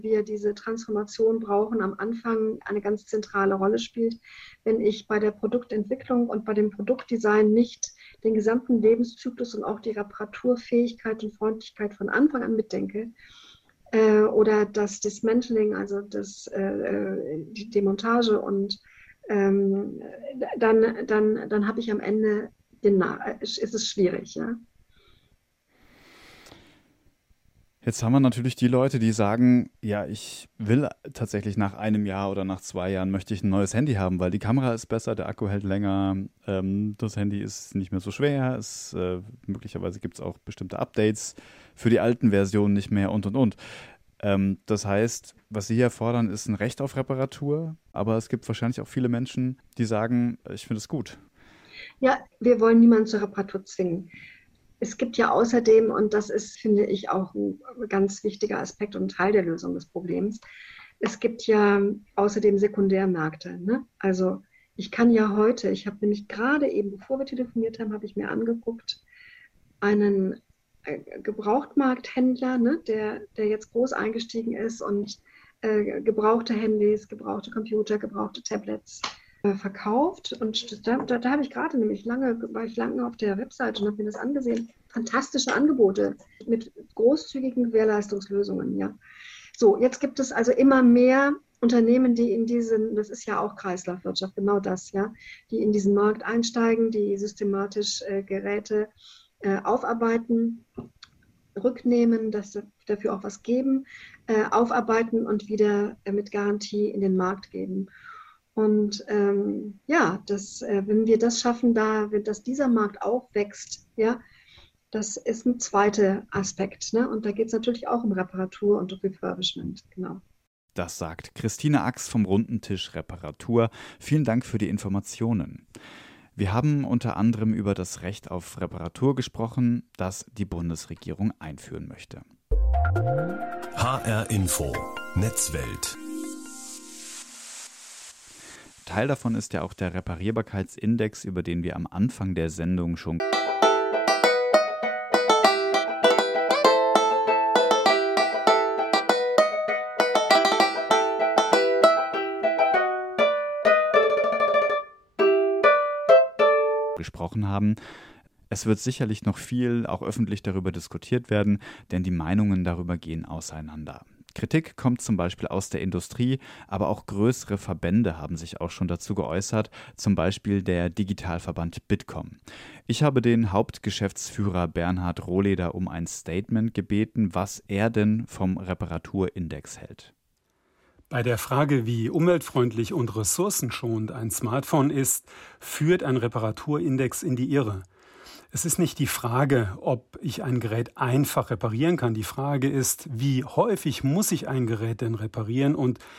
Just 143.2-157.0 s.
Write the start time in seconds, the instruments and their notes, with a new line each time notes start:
Already playing: charango E4 G4 B4 E5 G5, five-string banjo G4
143.33 charango E4 B4 E5 G5, five-string banjo G4
143.47 charango E4 B4 G5
143.62 charango E4 G4 B4 E5 G5, five-string banjo A4
143.93 charango E4 B4 E5 G5
144.08 charango E4 B4 G5, five-string banjo G4
144.24 five-string banjo B4, charango B4 D#5 F#5
144.52 charango B4 D#5 F#5, five-string banjo D#5
144.68 charango D#5 F#5
144.83 charango B4 D#5 F#5
145.12 charango B4 D#5 F#5, five-string banjo B4
145.28 five-string banjo A4, charango D#5 F#5
145.43 charango E4 G4 B4 E5 G5, five-string banjo G4
145.72 charango E4 B4 E5 G5, five-string banjo G4
145.88 charango E4 B4 G5
146.03 charango E4 G4 B4 E5 G5, five-string banjo B4
146.10 five-string banjo A4
146.18 five-string banjo B4
146.34 charango E4 B4 E5 G5
146.49 charango E4 B4 G5, five-string banjo D5
146.64 charango E4 A4 C5 E5 A5, five-string banjo C5
146.95 charango E4 C5 E5 A5, five-string banjo A4
147.11 charango E4 C5 A5
147.27 charango E4 A4 C5 E5 A5
147.56 charango E4 C5 E5 A5, five-string banjo B4
147.71 charango E4 C5 A5, five-string banjo A4
147.86 charango E4 G4 B4 E5 G5, five-string banjo G4
148.17 charango E4 B4 E5 G5, five-string banjo G4
148.32 charango E4 B4 G5
148.47 charango E4 G4 B4 E5 G5, five-string banjo A4
148.78 charango E4 B4 E5 G5
148.93 charango E4 B4 G5, five-string banjo G4
149.09 charango B4 D#5 F#5, five-string banjo B4
149.38 charango B4 D#5 F#5, five-string banjo D#5
149.52 charango D#5 F#5
149.68 charango B4 D#5 F#5
149.98 charango B4 D#5 F#5, five-string banjo B4
150.14 five-string banjo A4, charango D#5 F#5
150.29 charango E4 G4 B4 E5 G5, five-string banjo G4
150.35 five-string banjo E4
150.45 five-string banjo G4
150.52 five-string banjo A4
150.60 charango E4 B4 E5 G5, five-string banjo G4
150.75 charango E4 B4 G5
150.90 charango E4 G4 B4 E5 G5, five-string banjo A4
151.19 charango E4 B4 E5 G5
151.36 charango E4 B4 G5, five-string banjo A4
151.52 charango E4 G4 B4 E5 G5, five-string banjo B4
151.82 charango E4 B4 E5 G5, five-string banjo E5
151.97 charango E4 B4 G5
152.13 charango E4 G4 B4 E5 G5
152.43 charango E4 B4 E5 G5
152.58 charango E4 B4 G5
152.74 charango F#4 D#5
153.19 charango B4 D5
153.65 charango B4 D#5
153.94 charango A4 D5
154.03 charango D5
154.10 charango D5
154.17 charango D5
154.24 charango D5
154.32 charango D5
154.40 charango D5
154.48 charango D5
154.54 charango D5
154.62 charango D5
154.70 charango D5
155.19 charango E4 G4
155.63 charango B4 D5
156.09 charango C5 E5
156.39 charango A4 D5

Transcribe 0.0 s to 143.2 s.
wir diese Transformation brauchen, am Anfang eine ganz zentrale Rolle spielt. Wenn ich bei der Produktentwicklung und bei dem Produktdesign nicht den gesamten Lebenszyklus und auch die Reparaturfähigkeit und Freundlichkeit von Anfang an mitdenke, äh, oder das Dismantling, also das, äh, äh die Demontage und ähm, dann, dann, dann habe ich am Ende den, ist es schwierig, ja. Jetzt haben wir natürlich die Leute, die sagen, ja, ich will tatsächlich nach einem Jahr oder nach zwei Jahren möchte ich ein neues Handy haben, weil die Kamera ist besser, der Akku hält länger, ähm, das Handy ist nicht mehr so schwer, es, äh, möglicherweise gibt es auch bestimmte Updates für die alten Versionen nicht mehr und und und. Ähm, das heißt, was Sie hier fordern, ist ein Recht auf Reparatur, aber es gibt wahrscheinlich auch viele Menschen, die sagen, ich finde es gut. Ja, wir wollen niemanden zur Reparatur zwingen. Es gibt ja außerdem, und das ist, finde ich, auch ein ganz wichtiger Aspekt und Teil der Lösung des Problems, es gibt ja außerdem Sekundärmärkte. Ne? Also ich kann ja heute, ich habe nämlich gerade eben, bevor wir telefoniert haben, habe ich mir angeguckt, einen äh, Gebrauchtmarkthändler, ne, der, der jetzt groß eingestiegen ist und äh, gebrauchte Handys, gebrauchte Computer, gebrauchte Tablets äh, verkauft und da, da, da habe ich gerade nämlich lange, war ich lange auf der Webseite und habe mir das angesehen. Fantastische Angebote mit großzügigen Gewährleistungslösungen, ja. So, jetzt gibt es also immer mehr Unternehmen, die in diesen, das ist ja auch Kreislaufwirtschaft, genau das, ja, die in diesen Markt einsteigen, die systematisch äh, Geräte äh, aufarbeiten, rücknehmen, dass dafür auch was geben, äh, aufarbeiten und wieder äh, mit Garantie in den Markt geben. Und ähm, ja, das, äh, wenn wir das schaffen, da, dass dieser Markt auch wächst, ja, das ist ein zweiter Aspekt. Ne? Und da geht es natürlich auch um Reparatur und Refurbishment, genau. Das sagt Christine Ax vom Runden Tisch Reparatur. Vielen Dank für die Informationen. Wir haben unter anderem über das Recht auf Reparatur gesprochen, das die Bundesregierung einführen möchte. HR Info Netzwelt Teil davon ist ja auch der Reparierbarkeitsindex, über den wir am Anfang der Sendung schon